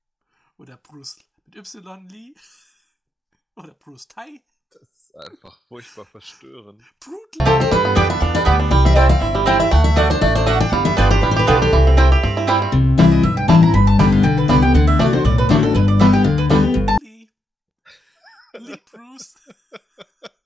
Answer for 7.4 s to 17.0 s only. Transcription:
Already playing: upright bass C2, five-string banjo A3 C4
7.45 mandolin C4 F4 C5 A5, five-string banjo G4, steel-string acoustic guitar A4
7.60 five-string banjo C4, steel-string acoustic guitar C5
7.71 upright bass G2, five-string banjo G3, steel-string acoustic guitar B4
7.85 five-string banjo B3
7.95 upright bass F2, mandolin B3 G4 D5 G5, five-string banjo D4, steel-string acoustic guitar G5
8.10 five-string banjo B3, steel-string acoustic guitar E5
8.20 upright bass E2, five-string banjo D4, steel-string acoustic guitar F5
8.35 five-string banjo G3, steel-string acoustic guitar D5
8.45 upright bass D2, mandolin B3 G4 D5 G5, five-string banjo B3
8.60 five-string banjo D4
8.71 upright bass C2, five-string banjo G3, steel-string acoustic guitar G5
8.85 five-string banjo C4, steel-string acoustic guitar E5
8.95 mandolin C4 E4 C5 G5, five-string banjo E4, steel-string acoustic guitar D5
9.09 five-string banjo C4, steel-string acoustic guitar F5
9.20 upright bass G1, five-string banjo E4, steel-string acoustic guitar E5
9.35 five-string banjo G3, steel-string acoustic guitar G4
9.46 mandolin C4 E4 C5 G5, five-string banjo C4, steel-string acoustic guitar C5
9.60 five-string banjo E4, steel-string acoustic guitar E5
9.71 upright bass D2, five-string banjo A3, steel-string acoustic guitar F#5
9.84 steel-string acoustic guitar E5
9.96 mandolin A3 F#4 D5 F#5, five-string banjo D4, steel-string acoustic guitar D5
10.10 five-string banjo D4, steel-string acoustic guitar C5
10.21 upright bass A1, five-string banjo A3, steel-string acoustic guitar D5
10.35 five-string banjo D4, steel-string acoustic guitar C5
10.46 mandolin A3 F#4 D5 F#5, five-string banjo D4, steel-string acoustic guitar E5
10.60 five-string banjo D4, steel-string acoustic guitar G5
10.72 upright bass G1, five-string banjo G3, steel-string acoustic guitar F5
10.85 five-string banjo B3, steel-string acoustic guitar E5
10.97 upright bass G1, mandolin B3 F4 B4 G5, five-string banjo D4, steel-string acoustic guitar D5
11.10 five-string banjo G4, steel-string acoustic guitar C5
11.22 upright bass A1, five-string banjo G3, steel-string acoustic guitar B4
11.31 steel-string acoustic guitar C5
11.36 five-string banjo G4, steel-string acoustic guitar B4
11.47 upright bass B1, mandolin B3 F4 B4 G5, five-string banjo D4, steel-string acoustic guitar A4
11.62 five-string banjo G4, steel-string acoustic guitar C5
11.73 upright bass C2, five-string banjo E3
11.87 five-string banjo C4
11.97 mandolin C4 E4 C5 G5, five-string banjo E4
12.12 five-string banjo G4
12.23 upright bass G2, five-string banjo C4
12.37 five-string banjo E4
12.47 five-string banjo G3, mandolin C4 E4 C5 G5
12.62 five-string banjo C4
12.72 upright bass C2, steel-string acoustic guitar C3
12.98 upright bass C2, steel-string acoustic guitar E3 G3 C4 E4, five-string banjo G3 C4 E4
13.11 mandolin D#5
13.23 upright bass B1, steel-string acoustic guitar G2, mandolin E5
13.37 mandolin G5
13.48 upright bass A1, steel-string acoustic guitar E3 G3 C4 E4, five-string banjo G3 C4 E4, mandolin A5
13.62 steel-string acoustic guitar C4 E4, mandolin A#5
13.73 upright bass G1, steel-string acoustic guitar G2, mandolin B5
13.87 mandolin A5
13.98 upright bass A1, steel-string acoustic guitar D3 G3 B3 G4, five-string banjo G3 B3 D4, mandolin G5
14.12 mandolin F5
14.23 upright bass B1, steel-string acoustic guitar D3, mandolin G5
14.38 mandolin B4
14.48 upright bass C2, steel-string acoustic guitar D3 G3 B3 G4, five-string banjo G3 B3 D4, mandolin D5
14.62 steel-string acoustic guitar B3 G4, mandolin G5
14.74 upright bass D2, steel-string acoustic guitar D3, mandolin F#5
14.87 mandolin E5
14.99 upright bass C2, steel-string acoustic guitar D3 A3 D4 F#4, five-string banjo A3 D4, mandolin D5
15.13 steel-string acoustic guitar D4 F#4, mandolin C5
15.24 upright bass B1, steel-string acoustic guitar A2, mandolin D5
15.38 mandolin B4
15.49 upright bass A1, steel-string acoustic guitar D3 A3 D4 F#4, five-string banjo A3 D4, mandolin C5
15.63 steel-string acoustic guitar D4 F#4, mandolin A4
15.75 upright bass G1, steel-string acoustic guitar G2, mandolin B4
15.88 mandolin D5
16.00 steel-string acoustic guitar D3 G3 B3 G4, five-string banjo G3 B3 D4, mandolin E5
16.13 steel-string acoustic guitar B3 G4, mandolin G5
16.24 upright bass D2, steel-string acoustic guitar D3, mandolin F5
16.38 mandolin B4
16.50 steel-string acoustic guitar D3 G3 B3 G4, five-string banjo G3 B3 D4
16.63 steel-string acoustic guitar B3 G4
16.74 upright bass G1, steel-string acoustic guitar G2
16.88 mandolin A5

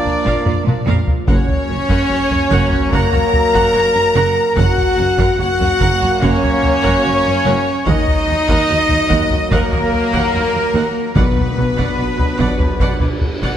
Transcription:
Already playing: trombone section F3 A#3, french horn section D4, violin section D5, flute section D5, trumpet section D5
0.06 taiko low
0.25 cello section A#2, viola section A#4 F5, taiko
0.45 double bass section A#1, cello section A#2, viola section F4 D5, taiko low-mid
0.65 cello section A#2, viola section D4 A#4, taiko mid
0.86 double bass section A#1, cello section A#2, viola section A#4 F5, taiko low-mid
1.08 taiko low
1.27 double bass section F#1, cello section F#2, trombone section F#3 A#3, french horn section C#4, viola section A#4 F#5, trumpet section C#5, violin section C#5, flute section C#5, taiko
1.49 taiko low
1.68 double bass section F#1, cello section F#2, viola section C#4 A#4
1.89 cello section F#2, viola section A#4 F#5, taiko
2.09 double bass section F#1, cello section F#2, viola section F#4 C#5
2.30 cello section F#2, viola section C#4 A#4, taiko low
2.50 double bass section F#1, cello section F#2, viola section A#4 F#5, taiko
2.71 cello section F#2, viola section F#4 C#5, taiko low
2.91 double bass section F#1, cello section F#2, french horn section A#4, viola section A#4 F#5, violin section A#5, trumpet section A#5, flute section A#5, taiko
3.13 cello section F#2, viola section F#4 C#5, taiko low
3.33 taiko low
3.53 cello section F#2, viola section A#4 F#5, taiko
3.74 double bass section F#1, cello section F#2, viola section F#4 C#5
3.94 cello section F#2, viola section C#4 A#4
4.15 double bass section F#1, cello section F#2, viola section A#4 F#5
4.56 double bass section F#1, cello section F#2, trombone section F#3 A#3, french horn section F#4, viola section A#4 F#5, violin section F#5, flute section F#5, trumpet section F#5, taiko
4.78 taiko low
4.98 double bass section F#1, cello section F#2, viola section C#4 A#4
5.18 cello section F#2, viola section A#4 F#5, taiko
5.38 double bass section F#1, cello section F#2, viola section F#4 C#5, french horn section F#4, trumpet section F#5, violin section F#5, flute section F#5
5.60 cello section F#2, viola section C#4 A#4, taiko low
5.80 double bass section F#1, cello section F#2, viola section A#4 F#5, taiko
6.01 cello section F#2, viola section F#4 C#5, taiko low
6.21 double bass section F#1, cello section F#2, french horn section C#4, viola section A#4 F#5, trumpet section C#5, violin section C#5, flute section C#5, taiko
6.42 cello section F#2, viola section F#4 C#5, taiko low
6.64 taiko low
6.82 cello section F#2, viola section A#4 F#5, taiko
7.03 double bass section F#1, cello section F#2, viola section F#4 C#5
7.24 cello section F#2, viola section C#4 A#4
7.44 double bass section F#1, cello section F#2, viola section A#4 F#5
7.86 cello section D#2, double bass section D#2, trombone section F#3 A#3, french horn section D#4, viola section A#4 F#5, trumpet section D#5, violin section D#5, flute section D#5, taiko
8.08 taiko low
8.27 cello section D#2, double bass section D#2, viola section D#4 A#4
8.48 cello section D#2, viola section A#4 F#5, taiko
8.69 double bass section D#2, cello section D#2, viola section F#4 D#5
8.88 cello section D#2, viola section D#4 A#4, taiko low
9.09 double bass section D#2, cello section D#2, viola section A#4 F#5, taiko
9.31 cello section D#2, viola section F#4 D#5, taiko low
9.51 double bass section D#2, cello section D#2, french horn section A#3, trumpet section A#4, viola section A#4 F#5, violin section A#4, flute section A#4, taiko
9.72 cello section D#2, viola section F#4 D#5, taiko low
9.93 taiko low
10.13 cello section D#2, viola section A#4 F#5, taiko
10.33 double bass section D#2, cello section D#2, viola section F#4 D#5
10.54 cello section D#2, viola section D#4 A#4
10.74 double bass section D#2, cello section D#2, viola section A#4 F#5
11.15 double bass section B1, timpani B2, cello section B2, trombone section F#3 D4, french horn section B3, trumpet section B4, violin section B4, flute section B4, viola section D5 F#5, taiko, cymbal swell
11.37 taiko low
11.56 double bass section B1, cello section B2, viola section F#4 B4
11.77 cello section B2, viola section D5 F#5, taiko
11.97 double bass section B1, cello section B2, viola section B4 D5
12.18 cello section B2, viola section F#4 B4, taiko low
12.38 double bass section B1, cello section B2, viola section D5 F#5, taiko
12.59 cello section B2, viola section B4 D5, taiko low
12.79 double bass section B1, cello section B2, viola section D5 F#5, taiko
12.99 cello section B2, viola section B4 D5, taiko low
13.21 taiko low
13.41 cello section B2, viola section D5 F#5, taiko

